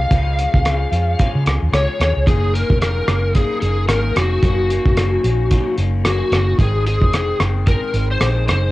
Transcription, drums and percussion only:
0.11 kick loud
0.11 closed hi-hat medium
0.39 closed hi-hat soft
0.54 kick medium
0.65 cross-stick medium
0.65 closed hi-hat medium
0.93 closed hi-hat soft
1.19 kick medium
1.19 closed hi-hat medium
1.46 cross-stick medium
1.46 closed hi-hat soft
1.74 cross-stick medium
1.74 closed hi-hat medium
2.01 cross-stick medium
2.01 closed hi-hat soft
2.27 kick loud
2.27 closed hi-hat medium
2.55 closed hi-hat soft
2.70 kick medium
2.82 cross-stick medium
2.82 closed hi-hat medium
3.08 cross-stick medium
3.08 closed hi-hat soft
3.35 kick medium
3.35 closed hi-hat medium
3.62 closed hi-hat soft
3.89 cross-stick medium
3.89 closed hi-hat medium
4.16 cross-stick medium
4.16 closed hi-hat soft
4.43 kick loud
4.43 closed hi-hat soft
4.70 closed hi-hat soft
4.86 kick medium
4.97 cross-stick medium
4.97 closed hi-hat medium
5.24 closed hi-hat medium
5.51 kick medium
5.51 closed hi-hat medium
5.77 closed hi-hat soft
6.05 cross-stick medium
6.05 closed hi-hat medium
6.32 cross-stick medium
6.32 closed hi-hat soft
6.59 kick loud
6.59 closed hi-hat medium
6.86 closed hi-hat soft
7.01 kick medium
7.13 cross-stick medium
7.13 closed hi-hat medium
7.40 cross-stick medium
7.40 closed hi-hat soft
7.67 kick medium
7.67 closed hi-hat medium
7.94 closed hi-hat soft
8.21 cross-stick medium
8.21 closed hi-hat medium
8.48 cross-stick medium
8.48 closed hi-hat soft

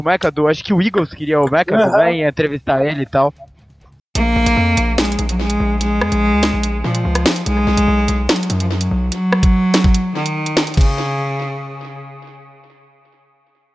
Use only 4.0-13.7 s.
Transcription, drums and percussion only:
4.15 closed hi-hat medium
4.46 closed hi-hat medium
4.77 closed hi-hat medium
4.98 snare loud
4.98 closed hi-hat medium
5.05 closed hi-hat medium
5.12 closed hi-hat medium
5.19 closed hi-hat medium
5.29 closed hi-hat medium
5.50 closed hi-hat medium
5.81 closed hi-hat medium
6.01 cross-stick loud
6.12 closed hi-hat medium
6.43 snare medium
6.43 closed hi-hat medium
6.63 closed hi-hat medium
6.95 closed hi-hat medium
7.15 cross-stick medium
7.15 closed hi-hat medium
7.26 snare loud
7.26 open hi-hat medium
7.36 closed hi-hat medium
7.46 closed hi-hat medium
7.77 closed hi-hat medium
8.08 closed hi-hat medium
8.29 snare loud
8.29 closed hi-hat medium
8.36 closed hi-hat medium
8.43 closed hi-hat medium
8.50 closed hi-hat medium
8.60 closed hi-hat medium
8.81 closed hi-hat medium
9.12 closed hi-hat medium
9.33 cross-stick loud
9.43 kick loud
9.43 closed hi-hat medium
9.74 snare medium
9.74 closed hi-hat medium
9.84 kick loud
9.94 closed hi-hat medium
10.26 closed hi-hat medium
10.46 closed hi-hat medium
10.57 snare loud
10.67 closed hi-hat medium
10.74 kick loud
10.74 closed hi-hat medium
10.74 crash medium
10.81 closed hi-hat medium

